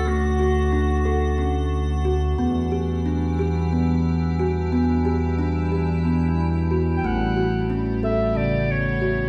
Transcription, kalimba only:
\new Staff \with { instrumentName = "Kalimba" } { \time 7/8 \key e \dorian \tempo 4 = 90 a8 fis'8 d'8 a'8 cis'4 fis'8 | b8 g'8 d'8 g'8 b4 fis'8 | b8 g'8 d'8 g'8 b4 fis'8 | a8 fis'8 cis'8 a'8 cis4 fis'8 | }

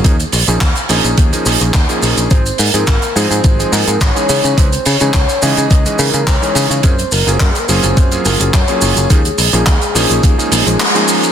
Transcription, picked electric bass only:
\new Staff \with { instrumentName = "Picked electric bass" } { \clef bass \time 4/4 \key ees \dorian \tempo 4 = 106 ees,16 r16 bes,,16 bes,,16 ees,16 r16 bes,,16 bes,,16 ees,16 r16 bes,,16 bes,,16 ees,16 r16 bes,,16 bes,,16 | aes,,16 r16 aes,16 aes,16 aes,,16 r16 aes,16 aes,16 aes,,16 r16 aes,16 aes,16 aes,,16 r16 des16 des16 | des,16 r16 des16 des16 des,16 r16 des16 des16 des,16 r16 des16 des16 des,16 r16 des16 des16 | ges,16 r16 ges,,16 ges,,16 ges,16 r16 ges,,16 ges,,16 ges,16 r16 ges,,16 ges,,16 ges,16 r16 ges,,16 ges,,16 |
ees,16 r16 bes,,16 bes,,16 ees,16 r16 bes,,16 bes,,16 ees,16 r16 bes,,16 bes,,16 r4 | }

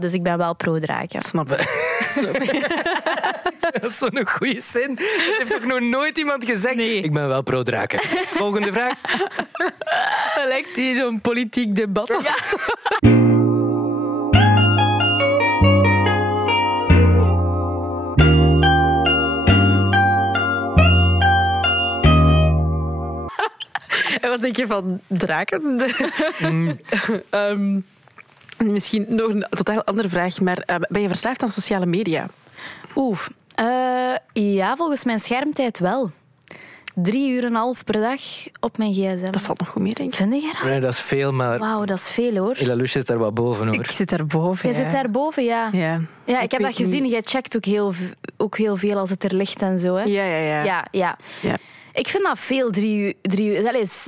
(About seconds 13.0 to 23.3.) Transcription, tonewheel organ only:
\new Staff \with { instrumentName = "Tonewheel organ" } { \time 12/8 \key ees \major \tempo 4. = 47 <c' d' f' aes'>1. | <bes des' f' g'>1. | }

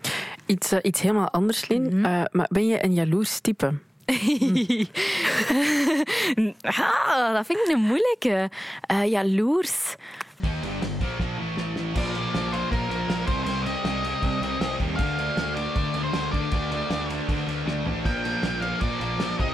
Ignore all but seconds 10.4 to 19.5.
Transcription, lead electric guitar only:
\new Staff \with { instrumentName = "Lead electric guitar" } { \time 4/4 \key bes \major \tempo 4 = 157 r1 | d''4. c''8 bes'4. c''8 | c''8 ees''2. r8 | f''4. d''4~ d''16 c''8. d''8~ |
d''4. r2 r8 | g''4. f''8 d''4. ees''8 | }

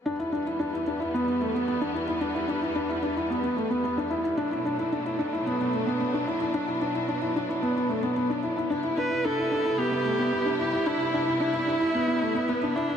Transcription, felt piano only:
\new Staff \with { instrumentName = "Felt piano" } { \time 4/4 \key e \minor \tempo 4 = 111 d'16 e'16 d'16 e'16 d'16 e'16 d'16 e'16 b16 b16 a16 b16 b16 d'16 e'16 e'16 | d'16 e'16 d'16 e'16 d'16 e'16 d'16 e'16 b16 b16 a16 b16 b16 d'16 e'16 e'16 | d'16 e'16 d'16 e'16 d'16 e'16 d'16 e'16 b16 b16 a16 b16 b16 d'16 e'16 e'16 | d'16 e'16 d'16 e'16 d'16 e'16 d'16 e'16 b16 b16 a16 b16 b16 d'16 e'16 e'16 |
d'16 e'16 d'16 e'16 d'16 e'16 d'16 e'16 b16 b16 a16 b16 b16 d'16 e'16 e'16 | d'16 e'16 d'16 e'16 d'16 e'16 d'16 e'16 b16 b16 a16 b16 b16 d'16 e'16 e'16 | }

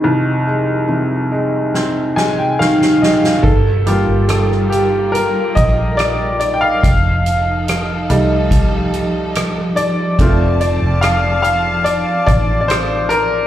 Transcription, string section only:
\new Staff \with { instrumentName = "String section" } { \time 4/4 \key f \mixolydian \tempo 4 = 71 << { r1 | <bes f'>1 | <ees' a'>1 | <c' a''>1 | } \\ { r1 | g1 | f1~ | f1 | } >> }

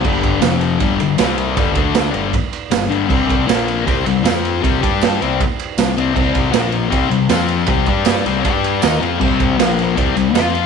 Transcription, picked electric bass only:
\new Staff \with { instrumentName = "Picked electric bass" } { \clef bass \time 4/4 \key c \major \tempo 4 = 157 g,,4 f,,4 g,,8 g,,8 c,4 | g,,8 d,4 g,,8 r4 g,,8 g,,8 | c,4 bes,,4 c,8 c,8 f,4 | c,8 g,4 c,8 r4 c,8 c,8 |
c,4 bes,,4 c,8 c,8 f,4 | c,8 g,4 c,8 g,4 ees,8 f,8 | c,4 bes,,4 c,8 c,8 f,4 | }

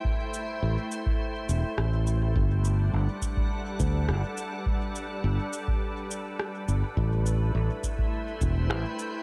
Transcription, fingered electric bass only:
\new Staff \with { instrumentName = "Fingered electric bass" } { \clef bass \time 4/4 \key a \dorian \tempo 4 = 104 r4 a,,8 r4 e,,8 a,,4 | g,,4 g,,8 r4 d,8 g,,8 r8 | r4 g,,8 r2 g,,8 | a,,4 a,,8 r4 e,,8 a,,8 r8 | }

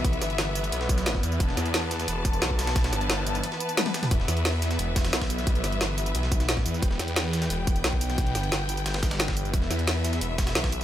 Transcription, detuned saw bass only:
\new Staff \with { instrumentName = "Detuned saw bass" } { \clef bass \time 4/4 \key e \minor \tempo 4 = 177 b,,8 g,,4. b,,4. e,8 | e,,8 e,4. e,,4 b,,4~ | b,,8 g,,4. r2 | e,,8 e,4. e,,4 b,,4~ |
b,,8 g,,4. b,,4. e,8 | e,,8 e,4. e,,4 b,,4~ | b,,8 g,,4. g,,2 | e,,8 e,4. e,,4 b,,4 | }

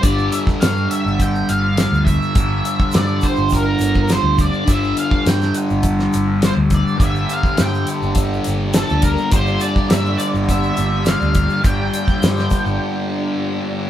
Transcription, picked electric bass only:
\new Staff \with { instrumentName = "Picked electric bass" } { \clef bass \time 4/4 \key g \dorian \tempo 4 = 103 g,,8 r8 g,8 r16 g,,8. g,,8. d,8 r16 | g,,8 r8 g,8 r16 g,,8. g,,8. d,8 r16 | g,,8 r8 g,8 r16 g,,8. g,,8. d,8 r16 | g,,8 r8 g,8 r16 g,,8. g,,8. d,8 r16 |
g,,8 r8 g,8 r16 g,,8. g,,8. d,8 r16 | g,,8 r8 g,8 r16 g,,16 r2 | }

